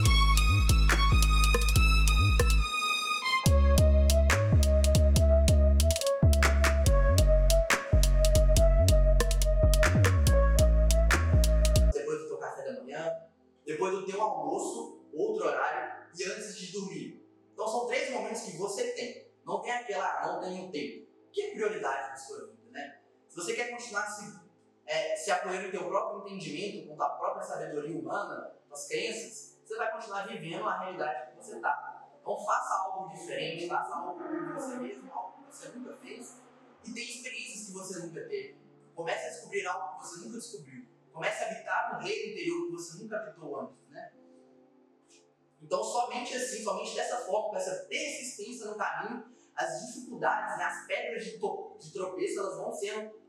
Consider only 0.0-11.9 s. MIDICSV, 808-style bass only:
0, 0, Header, 1, 2, 480
1, 0, Start_track
1, 0, Key_signature, 4, "minor"
1, 0, Tempo, 425532
1, 62, Time_signature, 4, 2, 24, 8
1, 13442, End_track
2, 0, Start_track
2, 0, Title_t, "808-style bass"
2, 0, Program_c, 0, 38
2, 61, Note_on_c, 0, 32, 106
2, 541, Note_on_c, 0, 44, 103
2, 558, Note_off_c, 0, 32, 0
2, 662, Note_on_c, 0, 32, 104
2, 679, Note_off_c, 0, 44, 0
2, 776, Note_off_c, 0, 32, 0
2, 782, Note_on_c, 0, 32, 108
2, 1243, Note_off_c, 0, 32, 0
2, 1262, Note_on_c, 0, 32, 105
2, 1953, Note_off_c, 0, 32, 0
2, 1982, Note_on_c, 0, 32, 109
2, 2462, Note_on_c, 0, 44, 105
2, 2479, Note_off_c, 0, 32, 0
2, 2581, Note_on_c, 0, 32, 105
2, 2598, Note_off_c, 0, 44, 0
2, 2696, Note_off_c, 0, 32, 0
2, 2702, Note_on_c, 0, 32, 104
2, 2932, Note_off_c, 0, 32, 0
2, 3902, Note_on_c, 0, 37, 108
2, 4247, Note_off_c, 0, 37, 0
2, 4261, Note_on_c, 0, 37, 110
2, 4862, Note_on_c, 0, 44, 103
2, 4879, Note_off_c, 0, 37, 0
2, 5090, Note_off_c, 0, 44, 0
2, 5101, Note_on_c, 0, 37, 104
2, 5562, Note_off_c, 0, 37, 0
2, 5582, Note_on_c, 0, 37, 101
2, 5812, Note_off_c, 0, 37, 0
2, 5822, Note_on_c, 0, 37, 109
2, 6167, Note_off_c, 0, 37, 0
2, 6182, Note_on_c, 0, 37, 110
2, 6542, Note_on_c, 0, 39, 100
2, 6559, Note_off_c, 0, 37, 0
2, 6656, Note_off_c, 0, 39, 0
2, 7022, Note_on_c, 0, 37, 104
2, 7713, Note_off_c, 0, 37, 0
2, 7742, Note_on_c, 0, 30, 104
2, 7982, Note_on_c, 0, 42, 96
2, 7999, Note_off_c, 0, 30, 0
2, 8096, Note_off_c, 0, 42, 0
2, 8102, Note_on_c, 0, 30, 108
2, 8563, Note_off_c, 0, 30, 0
2, 8942, Note_on_c, 0, 30, 101
2, 9402, Note_off_c, 0, 30, 0
2, 9422, Note_on_c, 0, 30, 104
2, 9652, Note_off_c, 0, 30, 0
2, 9662, Note_on_c, 0, 30, 106
2, 9902, Note_on_c, 0, 42, 96
2, 9919, Note_off_c, 0, 30, 0
2, 10016, Note_off_c, 0, 42, 0
2, 10021, Note_on_c, 0, 30, 104
2, 10828, Note_off_c, 0, 30, 0
2, 10861, Note_on_c, 0, 30, 104
2, 11101, Note_on_c, 0, 42, 99
2, 11118, Note_off_c, 0, 30, 0
2, 11216, Note_off_c, 0, 42, 0
2, 11221, Note_on_c, 0, 42, 106
2, 11461, Note_on_c, 0, 37, 95
2, 11478, Note_off_c, 0, 42, 0
2, 11576, Note_off_c, 0, 37, 0
2, 11582, Note_on_c, 0, 33, 110
2, 11927, Note_off_c, 0, 33, 0
2, 11942, Note_on_c, 0, 33, 110
2, 12542, Note_on_c, 0, 40, 101
2, 12559, Note_off_c, 0, 33, 0
2, 12770, Note_off_c, 0, 40, 0
2, 12782, Note_on_c, 0, 33, 105
2, 13243, Note_off_c, 0, 33, 0
2, 13261, Note_on_c, 0, 33, 105
2, 13442, Note_off_c, 0, 33, 0
2, 13442, End_track
0, 0, End_of_file